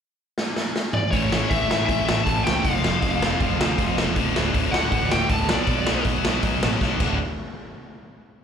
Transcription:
0.38 snare
0.56 snare
0.76 snare
0.93 lead electric guitar D5, mid tom
1.11 picked electric bass A1, distorted electric guitar A2 E3, lead electric guitar C#5, kick, open hi-hat
1.16 distorted electric guitar A3
1.32 picked electric bass A1, distorted electric guitar A2 E3 A3, snare
1.50 picked electric bass A1, distorted electric guitar A2 E3 A3, lead electric guitar E5, kick, open hi-hat
1.69 distorted electric guitar A2 E3 A3, picked electric bass A2, snare
1.86 picked electric bass A1, distorted electric guitar A2 E3 A3, lead electric guitar E5, kick, open hi-hat
2.07 picked electric bass A1, distorted electric guitar A2 E3 A3, snare
2.23 picked electric bass A1, distorted electric guitar A2 E3, lead electric guitar A5, kick, open hi-hat
2.27 distorted electric guitar A3
2.44 picked electric bass C#2, distorted electric guitar A2 E3 A3, lead electric guitar G5, snare
2.60 lead electric guitar F5
2.64 picked electric bass F1, distorted electric guitar F2 C3 F3, kick, open hi-hat
2.82 picked electric bass F1, distorted electric guitar F2 C3 F3, snare
3.02 picked electric bass F1, distorted electric guitar F2 C3 F3, kick, open hi-hat
3.21 picked electric bass F1, distorted electric guitar F2 C3 F3, snare
3.40 picked electric bass F1, distorted electric guitar F2 C3 F3, kick, open hi-hat
3.60 picked electric bass D2, distorted electric guitar F2 C3 F3, snare
3.78 picked electric bass F1, distorted electric guitar F2 C3 F3, kick, open hi-hat
3.97 picked electric bass E1, distorted electric guitar F2 C3 F3, snare
4.16 picked electric bass D1, distorted electric guitar D2 A2 D3, kick, open hi-hat
4.36 picked electric bass D1, distorted electric guitar D2 A2 D3, snare
4.54 picked electric bass D1, distorted electric guitar D2 A2 D3, kick, open hi-hat
4.72 distorted electric guitar D2 A2, picked electric bass D2, lead electric guitar F#5, snare
4.76 distorted electric guitar D3
4.92 picked electric bass D1, distorted electric guitar D2 A2 D3, kick, open hi-hat
5.11 picked electric bass D1, distorted electric guitar D2 A2 D3, lead electric guitar G5, snare
5.29 picked electric bass D1, distorted electric guitar D2 A2 D3, lead electric guitar A5, kick, open hi-hat
5.49 picked electric bass B1, distorted electric guitar B2 F#3 B3, lead electric guitar D5, snare
5.67 picked electric bass B1, distorted electric guitar B2 F#3 B3, kick, open hi-hat
5.87 picked electric bass B1, distorted electric guitar B2 F#3 B3, snare
6.05 picked electric bass B1, distorted electric guitar B2 F#3 B3, kick, open hi-hat
6.24 picked electric bass B1, distorted electric guitar B2 F#3 B3, snare
6.43 picked electric bass B1, distorted electric guitar B2 F#3 B3, kick, open hi-hat
6.62 picked electric bass A1, distorted electric guitar B2 F#3 B3, snare
6.81 picked electric bass B1, distorted electric guitar B2 F#3 B3, kick, snare
7.00 picked electric bass D1, distorted electric guitar D2 A2 D3 A3 F#4, kick, crash

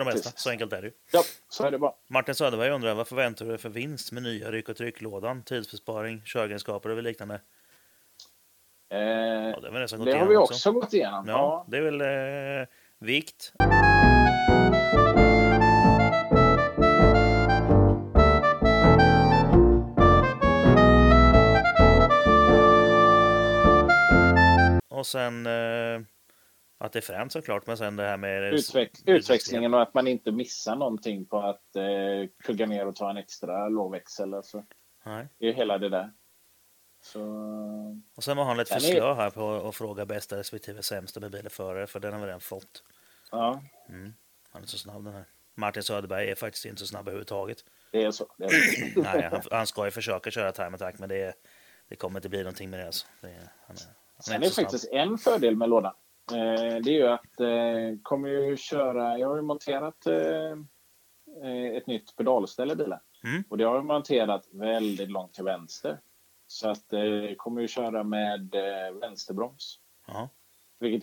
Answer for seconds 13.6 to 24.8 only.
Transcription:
Already playing: grand piano G1 G2 E3 G3 C4 G4, upright bass G1
13.71 bandoneon A5
13.82 bandoneon G#5
14.02 grand piano B1 B2 E3 G#3 B3 G#4, upright bass B1
14.26 bandoneon F#5
14.48 grand piano B1 B2 E3 G#3 B3 G#4, upright bass B1
14.72 bandoneon E5
14.92 grand piano A1 A2 F3 A3 D4 A4, upright bass A1
14.96 bandoneon D5
15.06 bandoneon E5
15.14 grand piano A1 A2 F3 A3 D4, upright bass A1, bandoneon F5
15.18 grand piano A4
15.51 bandoneon G5
15.61 bandoneon A5
15.84 grand piano A1 A2 E3 A3 C#4 A4, upright bass A1
15.99 bandoneon F5
16.12 bandoneon E5
16.31 grand piano E1 E2 E3 A3 C#4 A4, upright bass E1
16.35 bandoneon E5
16.57 bandoneon D5
16.77 grand piano D2 D3 F3 A3 D4 A4, upright bass D2
16.81 bandoneon E5
16.98 grand piano A1 A2 F3 A3 D4
17.02 upright bass A1, grand piano A4
17.14 bandoneon F5
17.49 bandoneon G5
17.69 grand piano G1 G2 G3 A#3 D4 A4, upright bass G1
18.15 grand piano D2 D3 G3 A#3 D4 A4, upright bass D2, bandoneon E5
18.42 bandoneon D5
18.61 grand piano A1 A2 E3 A3 C#4 A4, upright bass A1, bandoneon E5
18.81 grand piano E1 E2 E3 A3 C#4 A4, upright bass E1
18.98 bandoneon G5
19.32 bandoneon A5
19.52 grand piano A#1 A#2 D3 F3 A#3 F4, upright bass A#1
19.97 grand piano F1 F2 D3 F3 A#3 F4, upright bass F1, bandoneon D5
20.23 bandoneon C5
20.41 grand piano E2 E3 G#3 B3 G#4, upright bass E2, bandoneon C#5
20.63 grand piano B1 B2 E3 G#3 B3, upright bass B1
20.68 grand piano G#4
20.76 bandoneon D#5
21.10 bandoneon E5
21.32 upright bass A1, grand piano A1 A2 E3 A3 C#4 A4, bandoneon E5
21.55 bandoneon G5
21.64 bandoneon F5
21.75 upright bass E1, grand piano E3, bandoneon E5
21.80 grand piano E1 E2 A3 C#4 A4
21.99 bandoneon E5
22.10 bandoneon D5
22.26 upright bass D2, grand piano D2 D3 F3 A3 D4 A4
22.47 upright bass A1, grand piano A1 A2 F3 A3 D4 A4
23.64 upright bass D2, grand piano D2 D3 F3 A3 D4 A4
23.89 bandoneon F5
24.09 grand piano F2 F3 A3 C4, upright bass F2
24.13 grand piano A4
24.36 bandoneon A5
24.58 bandoneon G5

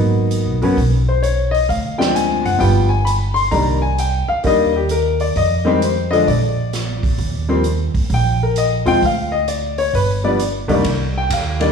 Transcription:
Already playing: upright bass G#1, grand piano F#3 A#3 B3 D#4
0.31 closed hi-hat
0.46 upright bass B1
0.61 upright bass G1, grand piano F#3 A#3 B3 C#4, open hi-hat
0.77 upright bass B1, kick, open hi-hat
1.09 grand piano C5
1.22 grand piano C#5, closed hi-hat
1.51 grand piano D#5, open hi-hat
1.69 upright bass D2, grand piano F5, kick, open hi-hat
1.98 grand piano F3 G#3 C4 D4 G5, snare
2.15 grand piano G#5, closed hi-hat
2.44 upright bass F#1, grand piano F#5, open hi-hat
2.58 upright bass G1, grand piano F3 G3 B3 F4 G5, kick, open hi-hat
2.89 grand piano G#5
3.05 grand piano B5, closed hi-hat
3.34 grand piano C6, open hi-hat
3.51 upright bass C2, grand piano D#3 G3 A#3 D4 A#5, kick, open hi-hat
3.82 grand piano G#5
3.98 grand piano G5, closed hi-hat
4.28 grand piano F5, muted upright bass stroke
4.44 upright bass D#2, grand piano D#3 G3 A#3 D4 D#5, kick, open hi-hat
4.76 grand piano G4
4.89 grand piano A#4, closed hi-hat
5.20 grand piano D5, open hi-hat
5.36 upright bass F2, grand piano D#5, kick, open hi-hat
5.65 grand piano D#3 G3 G#3 C4 G4
5.82 grand piano C5, closed hi-hat
6.11 grand piano D3 F3 G#3 D4 D#5, open hi-hat
6.27 upright bass A#1, grand piano D5, kick, open hi-hat
6.73 snare, closed hi-hat
7.03 kick, open hi-hat
7.18 upright bass D#2, kick, open hi-hat
7.49 grand piano F3 G3 A#3 C4
7.64 closed hi-hat
7.94 upright bass D2, kick, open hi-hat
8.10 upright bass A#1, kick, open hi-hat
8.14 grand piano G5
8.43 grand piano A#4
8.56 grand piano D#5, closed hi-hat
8.85 upright bass D#2, grand piano F3 G#3 C4 F4 G5, open hi-hat
9.02 upright bass D2, grand piano F5, kick, open hi-hat
9.32 grand piano D#5
9.48 grand piano D5, closed hi-hat
9.78 grand piano C#5, open hi-hat
9.93 upright bass G1, grand piano B4, kick, open hi-hat
10.24 grand piano F3 G3 B3 D4 D5
10.39 closed hi-hat
10.68 grand piano C2 D#3 G3 A#3 D4, upright bass C#2, open hi-hat
10.84 upright bass C2, kick, ride
11.18 grand piano G5
11.30 upright bass D#2, grand piano F5, kick, hi-hat pedal, ride
11.60 grand piano D#3 G3 A#3 D4 D5, ride

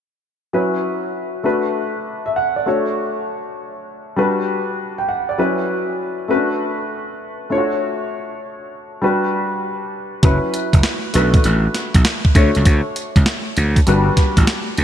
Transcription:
0.53 grand piano F#3 C#4 E4 B4
1.43 grand piano A3 D4 F#4 B4
2.26 grand piano E5
2.36 grand piano F#5
2.56 grand piano D5
2.66 grand piano A3 D4 F#4 C#5
4.16 grand piano G3 D4 F#4 B4
4.98 grand piano G5
5.09 grand piano F#5
5.29 grand piano D5
5.38 grand piano F#3 C#4 E4 B4
6.28 grand piano A3 C#4 F#4 B4
6.35 grand piano D4
7.50 grand piano A3 D4 F4 C#5
7.58 grand piano F#4
9.02 grand piano G3 D4 F#4 B4
10.23 slap bass F#1, grand piano F#3 C#4 E4 B4, kick, closed hi-hat
10.54 closed hi-hat
10.73 slap bass F#1, kick, closed hi-hat
10.83 snare, closed hi-hat
11.13 slap bass B1, grand piano A3 D4 F#4 B4, closed hi-hat
11.34 kick, closed hi-hat
11.44 slap bass A1, closed hi-hat
11.74 snare, closed hi-hat
11.94 slap bass B1, kick, closed hi-hat
12.05 snare, closed hi-hat
12.25 kick
12.35 slap bass D2, grand piano A3 D4 F#4 C#5, kick, closed hi-hat
12.55 slap bass C#2, closed hi-hat
12.65 slap bass D2, kick, closed hi-hat
12.96 closed hi-hat
13.16 slap bass C#2, kick, closed hi-hat
13.26 snare, closed hi-hat
13.57 slap bass D2, closed hi-hat
13.76 kick, closed hi-hat
13.87 slap bass G1, grand piano G3 D4 F#4 B4, closed hi-hat
14.17 kick, snare, closed hi-hat
14.37 slap bass A1, kick, closed hi-hat
14.47 snare, closed hi-hat
14.78 slap bass D2, closed hi-hat

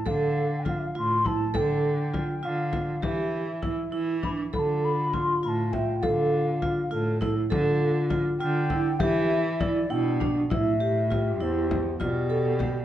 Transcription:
0.06 cello D3, vibraphone A4, flute F5, frame drum
0.36 frame drum
0.59 flute G5
0.65 vibraphone F4, flute F5, frame drum
0.79 flute E5
0.86 flute F5
0.95 cello A2, vibraphone F4, flute C6
1.25 vibraphone E4, flute A5, frame drum
1.54 cello D3, vibraphone A4, flute G5, frame drum
1.85 frame drum
2.14 vibraphone F4, frame drum
2.43 cello D3, vibraphone F4, flute F5
2.73 vibraphone F4, frame drum
3.02 cello E3, vibraphone G4, flute E5, frame drum
3.33 frame drum
3.62 vibraphone E4, frame drum
3.92 cello E3, vibraphone E4
4.23 vibraphone D4, flute B5, frame drum
4.53 cello D3, french horn F4, vibraphone A4, flute B5, frame drum
4.59 flute A5
4.83 flute B5, frame drum
5.13 vibraphone F4, flute C6, frame drum
5.43 cello A2, vibraphone F4, flute B5
5.48 flute A5
5.72 vibraphone E5, flute G5, frame drum
6.02 cello D3, vibraphone A4, flute F5, frame drum
6.33 frame drum
6.62 vibraphone F4, frame drum
6.91 cello A2, vibraphone F4, french horn A4
7.21 vibraphone E4, french horn A4, frame drum
7.50 cello D3, french horn F4, vibraphone A4, frame drum
7.81 frame drum
8.10 vibraphone F4, frame drum
8.39 cello D3, vibraphone F4, flute G5
8.70 vibraphone E4, frame drum
8.99 cello E3, french horn E4, vibraphone G4, flute E5, frame drum
9.30 frame drum
9.60 vibraphone E4, flute D5, frame drum
9.90 cello B2, french horn D4, vibraphone E4, flute G5
10.20 vibraphone D4, frame drum
10.50 cello A2, french horn E4, vibraphone E4, flute E5, frame drum
10.80 vibraphone G4
11.10 vibraphone F4, french horn G4, frame drum
11.40 cello E2, vibraphone E4, flute C5, frame drum
11.71 frame drum
11.99 cello B2, vibraphone F4, french horn G4, flute D5, frame drum
12.30 vibraphone A4
12.59 vibraphone G4, frame drum

